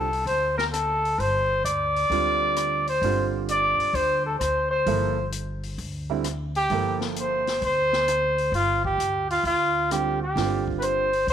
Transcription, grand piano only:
2.10 2.81 D3 medium
2.10 2.82 G3 medium
2.10 2.82 C4 medium
2.10 2.82 F4 medium
3.03 4.32 D3 medium
3.03 4.32 G3 medium
3.03 4.32 C4 medium
3.03 4.33 F4 medium
4.87 5.15 F3 medium
4.87 5.15 A#3 medium
4.87 5.15 E4 medium
4.87 5.15 A4 medium
6.10 6.23 D3 medium
6.10 6.23 G3 medium
6.10 6.23 C4 medium
6.10 6.23 E4 medium
6.71 7.41 F3 medium
6.71 7.41 A#3 medium
6.71 7.42 E4 medium
6.71 7.42 A4 medium
9.91 10.18 D3 soft
9.91 10.19 G3 soft
9.91 10.19 C4 soft
9.91 10.19 F4 medium
10.37 11.07 D3 medium
10.37 11.07 G3 medium
10.37 11.07 C4 medium
10.37 11.08 F4 medium

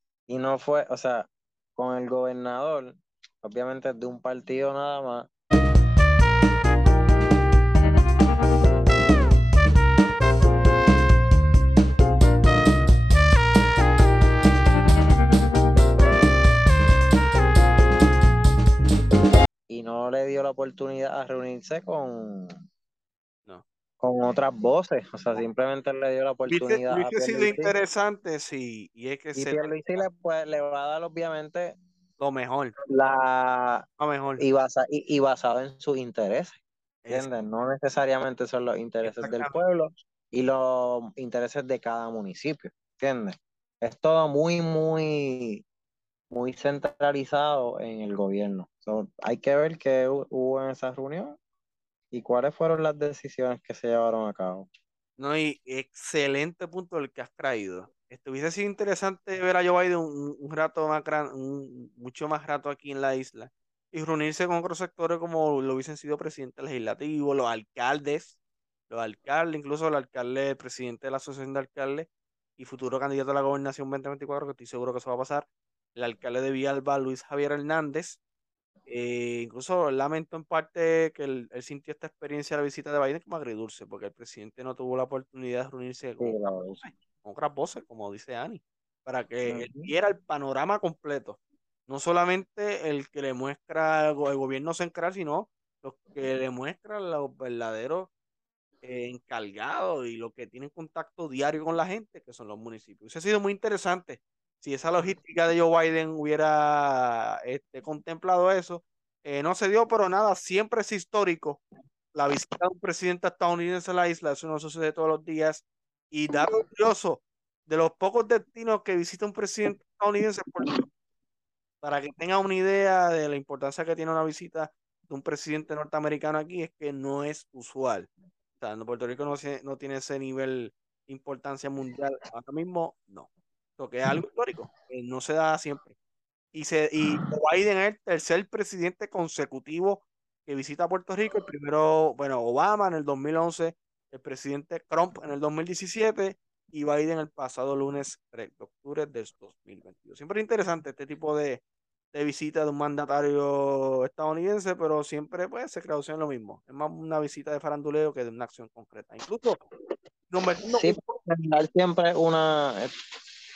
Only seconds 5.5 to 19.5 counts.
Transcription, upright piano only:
5.50 5.71 A#2 medium
5.50 5.77 D3 medium
5.50 5.77 F4 medium
5.50 5.77 A#4 medium
5.50 5.77 F5 medium
6.64 6.76 D4 medium
6.64 6.76 F4 medium
6.64 6.76 A#4 medium
6.64 6.76 F5 medium
6.86 7.49 A#2 medium
6.86 6.97 D#4 medium
6.86 6.98 G4 medium
6.86 6.98 A#4 medium
6.86 6.98 G5 medium
7.08 7.54 D#4 medium
7.08 7.54 G4 medium
7.08 7.54 A#4 medium
7.08 7.55 G5 medium
8.41 8.53 D#4 medium
8.41 8.53 G4 medium
8.41 8.54 A#4 medium
8.41 8.54 G5 medium
8.64 9.27 A#2 medium
8.64 8.76 C4 medium
8.64 8.76 G4 medium
8.64 8.76 A#4 medium
8.64 8.76 E5 medium
8.87 9.33 C4 medium
8.87 9.33 G4 medium
8.87 9.33 A#4 medium
8.87 9.33 E5 medium
10.21 10.32 C4 medium
10.21 10.33 G4 medium
10.21 10.33 A#4 medium
10.21 10.33 E5 medium
10.43 11.06 A#2 medium
10.43 10.54 C4 medium
10.43 10.54 F4 medium
10.43 10.55 G#4 medium
10.43 10.55 F5 medium
10.66 11.11 C4 medium
10.66 11.11 F4 medium
10.66 11.12 G#4 medium
10.66 11.12 F5 medium
11.99 12.11 C4 medium
11.99 12.11 F4 medium
11.99 12.11 G#4 medium
11.99 12.11 F5 medium
12.22 12.85 A#2 medium
12.22 12.33 D4 medium
12.22 12.33 F4 medium
12.22 12.34 A#4 medium
12.22 12.33 F5 medium
12.44 12.90 D3 medium
12.44 12.90 F4 medium
12.44 12.90 A#4 medium
12.44 12.90 F5 medium
13.77 13.89 D4 medium
13.77 13.89 F4 medium
13.77 13.89 A#4 medium
13.77 13.89 G5 medium
13.98 14.62 A#2 medium
13.98 14.10 D#4 medium
13.98 14.11 G4 medium
13.98 14.11 A#4 medium
13.98 14.11 G5 medium
14.20 14.67 D#4 medium
14.20 14.68 G4 medium
14.20 14.67 A#4 medium
14.20 14.68 G5 medium
15.54 15.66 D#4 medium
15.54 15.66 G4 medium
15.54 15.66 A#4 medium
15.54 15.67 G5 medium
15.76 16.40 A#2 medium
15.76 15.89 C4 medium
15.76 15.89 G4 medium
15.76 15.89 A#4 medium
15.76 15.89 E5 medium
15.98 16.45 C4 medium
15.98 16.45 G4 medium
15.98 16.45 A#4 medium
15.98 16.05 D5 medium
16.05 16.48 E5 medium
17.34 17.46 C4 medium
17.34 17.46 G4 medium
17.34 17.46 A#4 medium
17.34 17.46 G5 medium
17.56 18.19 A#2 medium
17.56 17.68 C4 medium
17.56 17.68 F4 medium
17.56 17.68 G#4 medium
17.56 17.68 F5 medium
17.79 18.24 C4 medium
17.79 18.24 F4 medium
17.79 18.25 G#4 medium
17.79 18.25 F5 medium
19.11 19.23 C4 medium
19.11 19.23 F4 medium
19.11 19.24 G#4 medium
19.11 19.24 F5 medium
19.34 19.46 C4 medium
19.34 19.46 D#4 medium
19.34 19.46 F4 medium
19.34 19.46 G#4 medium
19.34 19.46 D#5 loud

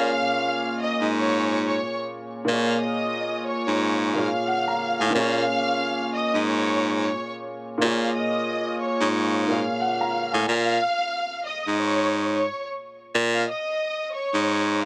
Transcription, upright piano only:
0.00 2.41 A#2 medium
0.00 2.43 A#3 medium
0.00 2.44 C#4 medium
0.00 2.45 G#4 medium
0.00 2.46 C#5 medium
0.00 2.49 G#5 medium
2.44 4.09 A#2 medium
2.44 4.10 A#3 medium
2.49 4.11 F4 medium
2.49 4.13 G#4 medium
2.53 4.14 C#5 medium
4.14 5.09 A#2 medium
4.14 5.11 A#3 medium
4.14 5.15 F4 medium
4.14 5.15 G#4 medium
4.18 5.16 C#5 medium
4.47 4.66 F#5 medium
4.68 4.99 A#5 medium
4.99 5.31 G#5 medium
5.10 7.75 A#2 medium
5.10 7.76 A#3 medium
5.15 7.77 C#4 medium
5.15 7.78 G#4 medium
5.19 7.79 C#5 medium
7.78 9.43 A#2 medium
7.78 9.44 A#3 medium
7.82 9.45 F4 medium
7.82 9.46 G#4 medium
7.86 9.47 C#5 medium
9.47 10.47 A#2 medium
9.47 10.48 A#3 medium
9.47 10.48 F4 medium
9.47 10.49 G#4 medium
9.51 10.49 C#5 medium
9.81 9.99 F#5 medium
10.01 10.32 A#5 medium
10.32 10.46 G#5 medium

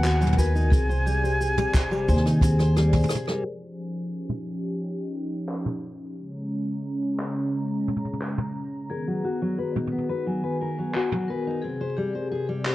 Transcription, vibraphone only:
0.00 0.04 F#4 loud
0.00 0.14 F#4 loud
0.00 0.74 B4 medium
0.00 0.74 G#5 loud
0.37 0.54 A#4 loud
0.70 0.88 G#4 loud
1.06 1.22 G4 loud
1.74 1.91 C5 medium
2.08 2.25 G#5 loud
2.43 2.59 G#4 medium
2.60 2.76 G#4 medium
2.77 2.86 C5 medium
3.11 3.27 G#4 medium
3.28 3.44 A#4 medium
8.90 9.06 G#4 medium
9.25 9.41 F#4 medium
9.92 10.08 B4 medium
10.27 10.43 G#5 medium
10.61 10.76 G#5 medium
10.77 10.87 G#5 medium
10.94 11.04 F#4 medium
11.28 11.45 A#4 medium
11.62 11.79 G#4 medium
11.97 12.13 G4 medium
12.66 12.74 C5 medium

